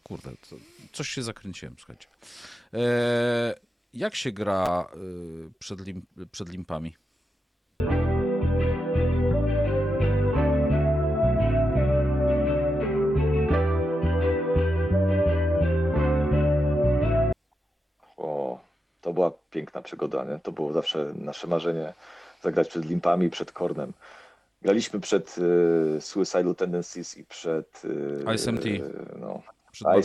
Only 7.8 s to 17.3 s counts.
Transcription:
7.80 7.93 A4 medium
7.87 8.18 E1 medium
7.87 10.30 E3 medium
7.87 8.42 E3 medium
7.87 10.31 G3 medium
7.87 8.42 B3 medium
7.87 10.31 D4 medium
7.87 8.42 D4 medium
7.91 8.40 G4 medium
7.91 10.32 G4 medium
7.91 9.34 B4 loud
8.41 8.70 E1 medium
8.41 8.58 B3 soft
8.41 8.59 D4 soft
8.41 8.59 G4 medium
8.59 8.92 E3 medium
8.59 8.93 B3 medium
8.59 8.95 D4 medium
8.59 8.96 G4 medium
8.94 9.30 E1 medium
8.94 9.12 E3 medium
8.94 9.12 B3 medium
8.94 9.12 D4 medium
8.94 9.10 G4 medium
9.11 9.48 B3 soft
9.11 9.47 D4 soft
9.11 9.45 G4 medium
9.30 9.66 A1 medium
9.30 9.66 D5 loud
9.47 9.66 B3 soft
9.47 9.64 D4 soft
9.47 9.65 G4 soft
9.64 9.93 G1 medium
9.64 9.99 E3 medium
9.64 10.00 D4 medium
9.64 10.00 G4 medium
9.64 10.03 C5 loud
10.00 10.28 G1 medium
10.00 10.35 E3 medium
10.00 10.35 B3 medium
10.00 10.36 D4 medium
10.00 10.36 G4 medium
10.00 10.38 B4 loud
10.33 10.63 D2 medium
10.33 10.52 D3 medium
10.33 13.11 A3 medium
10.33 10.53 A3 medium
10.33 13.12 C4 medium
10.33 10.52 C4 medium
10.33 13.12 D4 medium
10.33 10.73 D5 loud
10.37 10.51 F#4 medium
10.37 13.13 A4 medium
10.52 10.69 A3 soft
10.52 10.70 C4 medium
10.52 10.70 F#4 soft
10.69 11.12 D2 loud
10.69 11.22 D3 medium
10.69 11.23 A3 medium
10.69 11.22 C4 medium
10.69 11.21 F#4 medium
10.69 11.78 E5 loud
11.22 11.37 B1 medium
11.22 11.38 A3 soft
11.22 11.39 C4 soft
11.22 11.40 F#4 soft
11.39 11.68 A1 medium
11.39 11.73 D3 medium
11.39 11.74 A3 medium
11.39 11.75 C4 medium
11.39 11.76 F#4 medium
11.74 13.12 C2 medium
11.74 11.92 D3 medium
11.74 11.93 A3 medium
11.74 11.92 C4 medium
11.74 11.91 F#4 medium
11.74 12.83 D5 loud
11.92 12.29 A3 soft
11.92 12.28 C4 soft
11.92 12.26 F#4 medium
12.27 12.45 A3 soft
12.27 12.46 C4 soft
12.27 12.45 F#4 soft
12.45 12.79 D3 medium
12.45 12.79 A3 medium
12.45 12.80 C4 medium
12.45 12.82 F#4 medium
12.80 13.14 D3 medium
12.80 13.15 A3 medium
12.80 13.16 C4 medium
12.80 13.18 G4 loud
13.15 13.44 D2 medium
13.15 13.33 D3 medium
13.15 13.33 A3 medium
13.15 13.33 C4 medium
13.15 13.31 F#4 medium
13.15 13.54 A4 medium
13.32 13.52 A3 soft
13.32 13.50 C4 medium
13.32 13.50 F#4 medium
13.48 13.78 E2 loud
13.48 14.03 E3 medium
13.48 15.92 D4 medium
13.48 14.03 D4 medium
13.48 15.93 E4 medium
13.48 15.91 G4 medium
13.48 14.02 G4 medium
13.48 14.01 B4 medium
13.48 14.92 B4 loud
13.53 15.94 D5 medium
14.02 14.31 E2 medium
14.02 14.20 D4 soft
14.02 14.20 G4 soft
14.02 14.20 B4 soft
14.20 14.54 E3 medium
14.20 14.55 D4 medium
14.20 14.55 G4 medium
14.20 14.57 B4 medium
14.55 14.84 E2 loud
14.55 14.73 E3 medium
14.55 14.73 D4 medium
14.55 14.74 G4 medium
14.55 14.72 B4 medium
14.73 15.10 D4 soft
14.73 15.08 G4 soft
14.73 15.07 B4 medium
14.91 15.19 F#2 medium
14.91 15.64 D5 loud
15.08 15.26 D4 soft
15.08 15.27 G4 medium
15.08 15.26 B4 soft
15.26 15.54 E2 medium
15.26 15.60 E3 medium
15.26 15.60 D4 medium
15.26 15.61 G4 medium
15.26 15.63 B4 medium
15.61 15.89 E2 medium
15.61 15.95 E3 medium
15.61 15.97 D4 medium
15.61 15.97 G4 medium
15.61 16.34 C5 loud
15.94 16.24 D2 medium
15.94 16.14 D3 medium
15.94 17.33 A3 medium
15.94 16.14 A3 medium
15.94 17.33 D4 medium
15.94 17.33 F#4 medium
15.98 16.14 C4 medium
15.98 16.12 F#4 medium
15.98 17.33 C5 medium
16.13 16.31 A3 soft
16.13 16.32 C4 soft
16.13 16.31 F#4 medium
16.31 16.73 D2 loud
16.31 16.84 D3 medium
16.31 16.85 A3 medium
16.31 16.84 C4 medium
16.31 16.82 F#4 medium
16.31 17.04 D5 loud
16.83 16.98 B1 medium
16.83 17.00 A3 soft
16.83 17.01 C4 soft
16.83 17.01 F#4 soft
17.01 17.30 A1 medium
17.01 17.33 D3 medium
17.01 17.33 A3 medium
17.01 17.33 C4 medium
17.01 17.33 F#4 loud
17.01 17.33 E5 loud

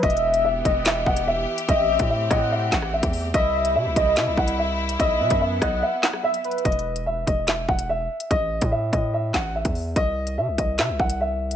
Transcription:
0.03 0.63 E1 loud
0.03 1.67 E3 medium
0.03 1.67 B3 medium
0.03 3.31 G4 medium
0.03 0.42 D#5 loud
0.03 0.61 E5 loud
0.03 kick loud
0.03 closed hi-hat medium
0.10 closed hi-hat medium
0.17 closed hi-hat medium
0.34 closed hi-hat medium
0.45 0.64 E5 medium
0.65 1.05 E1 loud
0.65 0.85 D#5 medium
0.65 1.24 D#5 medium
0.65 kick loud
0.65 closed hi-hat medium
0.85 1.06 E5 medium
0.85 snare loud
0.85 clap medium
0.85 closed hi-hat medium
1.06 1.46 E1 loud
1.06 1.26 F#5 medium
1.06 kick loud
1.16 closed hi-hat medium
1.27 1.66 E5 medium
1.58 closed hi-hat medium
1.69 1.98 A1 loud
1.69 3.32 A3 medium
1.69 3.32 C4 medium
1.69 2.08 D#5 loud
1.69 2.27 E5 loud
1.69 kick loud
1.69 closed hi-hat medium
1.99 2.29 A2 loud
1.99 kick loud
1.99 closed hi-hat medium
2.10 2.29 E5 medium
2.30 2.70 A2 loud
2.30 2.50 D#5 medium
2.30 2.89 F#5 medium
2.30 kick medium
2.30 cross-stick medium
2.30 closed hi-hat medium
2.52 2.71 E5 medium
2.72 3.02 A1 loud
2.72 2.92 F#5 medium
2.72 kick loud
2.72 snare loud
2.72 clap medium
2.72 closed hi-hat medium
2.82 cross-stick medium
2.93 3.32 E5 medium
3.03 3.33 E2 loud
3.03 kick loud
3.03 closed hi-hat medium
3.13 open hi-hat medium
3.34 3.77 C2 loud
3.34 4.98 C3 medium
3.34 4.98 G3 medium
3.34 6.62 E4 medium
3.34 3.73 D#5 loud
3.34 3.93 E5 loud
3.34 kick loud
3.34 closed hi-hat medium
3.65 closed hi-hat medium
3.75 3.87 C3 loud
3.75 3.95 E5 medium
3.86 3.96 C2 loud
3.96 4.18 C2 loud
3.96 4.16 D#5 medium
3.96 4.55 D#5 medium
3.96 kick loud
3.96 closed hi-hat medium
4.16 4.29 C3 loud
4.16 4.36 E5 medium
4.16 snare loud
4.16 clap medium
4.16 closed hi-hat medium
4.27 4.37 C2 loud
4.37 4.97 C2 loud
4.37 4.57 F#5 medium
4.37 kick loud
4.48 closed hi-hat medium
4.59 4.97 E5 medium
4.89 closed hi-hat medium
4.99 5.22 B1 loud
4.99 6.63 F#3 medium
4.99 6.63 B3 medium
4.99 5.38 D#5 loud
4.99 5.58 E5 loud
4.99 kick loud
4.99 closed hi-hat medium
5.20 5.30 B2 loud
5.30 5.60 F#2 loud
5.30 kick loud
5.30 closed hi-hat medium
5.41 5.60 E5 medium
5.62 5.82 B1 loud
5.62 5.81 D#5 medium
5.62 6.20 F#5 medium
5.62 kick loud
5.62 cross-stick loud
5.62 closed hi-hat medium
5.82 6.02 E5 medium
6.03 6.23 F#5 medium
6.03 snare loud
6.03 clap medium
6.03 closed hi-hat medium
6.13 cross-stick medium
6.23 6.63 E5 medium
6.23 6.44 E5 medium
6.34 closed hi-hat medium
6.44 6.64 B4 medium
6.44 closed hi-hat soft
6.44 open hi-hat medium
6.51 closed hi-hat soft
6.58 closed hi-hat medium
6.65 7.25 E1 loud
6.65 7.04 D#5 loud
6.65 kick loud
6.65 closed hi-hat medium
6.72 closed hi-hat medium
6.79 closed hi-hat medium
6.96 closed hi-hat medium
7.06 7.26 E5 medium
7.27 7.67 E1 loud
7.27 7.46 D#5 medium
7.27 kick medium
7.27 closed hi-hat medium
7.47 7.67 E5 medium
7.47 snare loud
7.47 clap medium
7.47 closed hi-hat medium
7.69 8.08 E1 loud
7.69 7.88 F#5 medium
7.69 kick loud
7.79 closed hi-hat medium
7.89 8.28 E5 medium
8.20 closed hi-hat medium
8.31 8.61 A1 loud
8.31 8.70 D#5 loud
8.31 kick loud
8.31 closed hi-hat medium
8.61 8.92 A2 loud
8.61 kick medium
8.61 closed hi-hat medium
8.72 8.91 E5 medium
8.92 9.33 A2 loud
8.92 9.12 D#5 medium
8.92 kick medium
8.92 closed hi-hat medium
9.13 9.33 E5 medium
9.34 9.64 A1 loud
9.34 9.54 F#5 medium
9.34 kick medium
9.34 snare loud
9.34 clap medium
9.34 closed hi-hat medium
9.55 9.94 E5 medium
9.65 9.95 E2 loud
9.65 kick loud
9.65 closed hi-hat medium
9.75 open hi-hat medium
9.96 10.39 C2 loud
9.96 10.35 D#5 loud
9.96 kick loud
9.96 closed hi-hat medium
10.27 closed hi-hat medium
10.37 10.49 C3 loud
10.37 10.57 E5 medium
10.48 10.58 C2 loud
10.58 10.80 C2 loud
10.58 10.78 D#5 medium
10.58 kick medium
10.58 closed hi-hat medium
10.78 10.91 C3 loud
10.78 10.98 E5 medium
10.78 snare loud
10.78 clap medium
10.78 closed hi-hat medium
10.89 10.99 C2 loud
10.99 11.56 C2 loud
10.99 11.19 F#5 medium
10.99 kick medium
11.10 closed hi-hat medium
11.21 11.56 E5 medium
11.51 closed hi-hat medium

